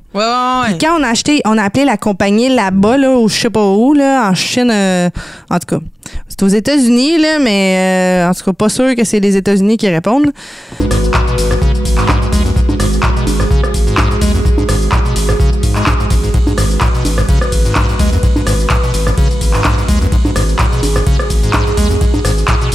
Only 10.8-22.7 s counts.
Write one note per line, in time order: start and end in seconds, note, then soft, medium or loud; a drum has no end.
10.80 22.75 G#3 medium
10.80 22.75 F#4 medium
10.80 12.55 B4 medium
10.80 high conga medium
10.80 shaker soft
10.91 11.10 G#1 loud
10.91 10.98 G#2 medium
10.91 cross-stick medium
10.91 open hi-hat loud
10.91 shaker medium
11.04 shaker soft
11.14 11.22 A2 loud
11.14 kick loud
11.14 clap loud
11.14 shaker soft
11.27 11.36 B2 medium
11.27 shaker soft
11.38 11.57 G#1 medium
11.38 open hi-hat loud
11.38 shaker medium
11.51 11.54 G#2 medium
11.51 cross-stick medium
11.51 shaker soft
11.62 11.72 C#3 loud
11.62 kick loud
11.62 shaker soft
11.75 shaker soft
11.85 12.05 G#1 loud
11.85 kick medium
11.85 open hi-hat loud
11.85 shaker medium
11.98 12.07 G#2 medium
11.98 clap soft
11.98 shaker soft
12.08 12.19 G#2 loud
12.08 kick loud
12.08 clap loud
12.08 high conga medium
12.08 shaker soft
12.22 12.28 G#2 medium
12.22 shaker soft
12.32 12.52 D#2 medium
12.32 12.43 G#3 loud
12.32 kick medium
12.32 open hi-hat loud
12.32 shaker medium
12.45 12.51 F#2 loud
12.45 shaker soft
12.56 12.60 G#2 loud
12.56 16.33 G#4 medium
12.56 kick loud
12.56 shaker soft
12.69 12.75 G#2 medium
12.69 high conga medium
12.69 shaker soft
12.80 12.99 G#1 loud
12.80 12.87 G#2 medium
12.80 cross-stick medium
12.80 open hi-hat loud
12.80 shaker medium
12.93 shaker soft
13.03 13.10 A2 loud
13.03 kick loud
13.03 clap loud
13.03 shaker soft
13.16 13.25 B2 medium
13.16 shaker soft
13.27 13.46 G#1 medium
13.27 open hi-hat loud
13.27 high conga soft
13.27 shaker medium
13.40 13.43 G#2 medium
13.40 cross-stick medium
13.40 shaker soft
13.51 13.61 C#3 loud
13.51 kick loud
13.51 shaker soft
13.63 cross-stick medium
13.63 shaker soft
13.74 13.94 G#1 loud
13.74 kick medium
13.74 open hi-hat loud
13.74 shaker medium
13.87 13.96 G#2 medium
13.87 shaker soft
13.97 14.08 G#2 loud
13.97 kick loud
13.97 clap loud
13.97 high conga medium
13.97 shaker soft
14.11 14.17 G#2 medium
14.11 shaker soft
14.21 14.41 D#2 medium
14.21 14.32 G#3 loud
14.21 kick medium
14.21 open hi-hat loud
14.21 shaker medium
14.34 14.40 F#2 loud
14.34 shaker soft
14.45 14.49 G#2 loud
14.45 kick loud
14.45 shaker soft
14.58 14.64 G#2 medium
14.58 high conga medium
14.58 shaker soft
14.69 14.88 G#1 loud
14.69 14.76 G#2 medium
14.69 cross-stick medium
14.69 open hi-hat loud
14.69 shaker medium
14.82 shaker soft
14.92 14.99 A2 loud
14.92 kick loud
14.92 clap loud
14.92 shaker soft
15.05 15.14 B2 medium
15.05 shaker soft
15.16 15.35 G#1 medium
15.16 open hi-hat loud
15.16 shaker medium
15.29 15.32 G#2 medium
15.29 cross-stick medium
15.29 shaker soft
15.40 15.50 C#3 loud
15.40 kick loud
15.40 shaker soft
15.53 shaker soft
15.63 15.83 G#2 loud
15.63 kick medium
15.63 open hi-hat loud
15.63 shaker medium
15.75 15.85 G#3 medium
15.75 clap soft
15.75 shaker soft
15.86 15.94 G#2 loud
15.86 kick loud
15.86 clap loud
15.86 high conga medium
15.86 shaker soft
16.00 16.06 G#2 medium
16.00 shaker soft
16.10 16.30 G#1 medium
16.10 16.15 G#2 loud
16.10 kick medium
16.10 open hi-hat loud
16.10 shaker medium
16.23 16.29 G#2 medium
16.23 shaker soft
16.34 16.38 G#2 loud
16.34 20.11 B4 medium
16.34 kick loud
16.34 ride medium
16.34 shaker soft
16.47 16.53 G#2 medium
16.47 high conga medium
16.47 shaker soft
16.58 16.77 G#1 loud
16.58 16.65 G#2 medium
16.58 cross-stick medium
16.58 open hi-hat loud
16.58 shaker medium
16.71 shaker soft
16.81 16.89 A2 loud
16.81 kick loud
16.81 clap loud
16.81 ride medium
16.81 shaker soft
16.94 17.03 B2 medium
16.94 shaker soft
17.05 17.24 G#1 medium
17.05 open hi-hat loud
17.05 high conga soft
17.05 shaker medium
17.18 17.21 G#2 medium
17.18 cross-stick medium
17.18 shaker soft
17.29 17.39 C#3 loud
17.29 kick loud
17.29 ride medium
17.29 shaker soft
17.41 cross-stick medium
17.41 shaker soft
17.52 17.72 G#1 loud
17.52 kick medium
17.52 open hi-hat loud
17.52 shaker medium
17.65 17.74 G#2 medium
17.65 shaker soft
17.75 17.87 G#2 loud
17.75 kick loud
17.75 clap loud
17.75 ride medium
17.75 high conga medium
17.75 shaker soft
17.89 17.95 G#2 medium
17.89 shaker soft
17.99 18.19 D#2 medium
17.99 18.10 G#3 loud
17.99 kick medium
17.99 open hi-hat loud
17.99 shaker medium
18.12 18.18 F#2 loud
18.12 shaker soft
18.23 18.27 G#2 loud
18.23 kick loud
18.23 ride medium
18.23 shaker soft
18.36 18.42 G#2 medium
18.36 high conga medium
18.36 shaker soft
18.47 18.66 G#1 loud
18.47 18.54 G#2 medium
18.47 cross-stick medium
18.47 open hi-hat loud
18.47 shaker medium
18.60 shaker soft
18.70 18.77 A2 loud
18.70 kick loud
18.70 clap loud
18.70 ride medium
18.70 shaker soft
18.83 18.92 B2 medium
18.83 shaker soft
18.94 19.13 G#1 medium
18.94 open hi-hat loud
18.94 shaker medium
19.07 19.10 G#2 medium
19.07 cross-stick medium
19.07 shaker soft
19.18 19.28 C#3 loud
19.18 kick loud
19.18 ride medium
19.18 shaker soft
19.31 shaker soft
19.41 19.61 G#1 loud
19.41 kick medium
19.41 open hi-hat loud
19.41 shaker medium
19.53 19.63 G#2 medium
19.53 clap soft
19.53 shaker soft
19.64 19.75 G#2 loud
19.64 kick loud
19.64 clap loud
19.64 ride medium
19.64 high conga medium
19.64 shaker soft
19.78 19.84 G#2 medium
19.78 shaker soft
19.88 20.08 D#2 medium
19.88 19.99 G#3 loud
19.88 kick medium
19.88 open hi-hat loud
19.88 shaker medium
20.01 20.07 F#2 loud
20.01 shaker soft
20.12 20.16 G#2 loud
20.12 22.75 G#4 loud
20.12 kick loud
20.12 ride medium
20.12 shaker soft
20.25 20.31 G#2 medium
20.25 high conga medium
20.25 shaker soft
20.36 20.55 G#1 loud
20.36 20.43 G#2 medium
20.36 cross-stick medium
20.36 open hi-hat loud
20.36 shaker medium
20.49 shaker soft
20.59 20.66 A2 loud
20.59 kick loud
20.59 clap loud
20.59 ride medium
20.59 shaker soft
20.72 20.81 B2 medium
20.72 shaker soft
20.83 21.02 G#1 medium
20.83 open hi-hat loud
20.83 high conga soft
20.83 shaker medium
20.96 20.99 G#2 medium
20.96 cross-stick medium
20.96 shaker soft
21.07 21.17 C#3 loud
21.07 kick loud
21.07 ride medium
21.07 shaker soft
21.19 cross-stick medium
21.19 shaker soft
21.30 21.50 G#1 loud
21.30 kick medium
21.30 open hi-hat loud
21.30 shaker medium
21.43 21.52 G#2 medium
21.43 shaker soft
21.53 21.64 G#2 loud
21.53 kick loud
21.53 clap loud
21.53 ride medium
21.53 high conga medium
21.53 shaker soft
21.67 21.73 G#2 medium
21.67 shaker soft
21.77 21.97 D#2 medium
21.77 21.88 G#3 loud
21.77 kick medium
21.77 open hi-hat loud
21.77 shaker medium
21.90 21.96 F#2 loud
21.90 shaker soft
22.01 22.05 G#2 loud
22.01 kick loud
22.01 ride medium
22.01 shaker soft
22.14 22.20 G#2 medium
22.14 high conga medium
22.14 shaker soft
22.25 22.44 G#1 loud
22.25 22.32 G#2 medium
22.25 cross-stick medium
22.25 open hi-hat loud
22.25 shaker medium
22.38 shaker soft
22.48 22.55 A2 loud
22.48 kick loud
22.48 clap loud
22.48 ride medium
22.48 shaker soft
22.61 22.70 B2 medium
22.61 shaker soft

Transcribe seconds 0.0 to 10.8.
Ouais, ouais, ouais. Puis quand on a acheté, on a appelé la compagnie là-bas, là, au je sais pas où, là, en Chine, euh, en tout cas. C'est aux États-Unis, là, mais euh, en tout cas, pas sûr que c'est les États-Unis qui répondent.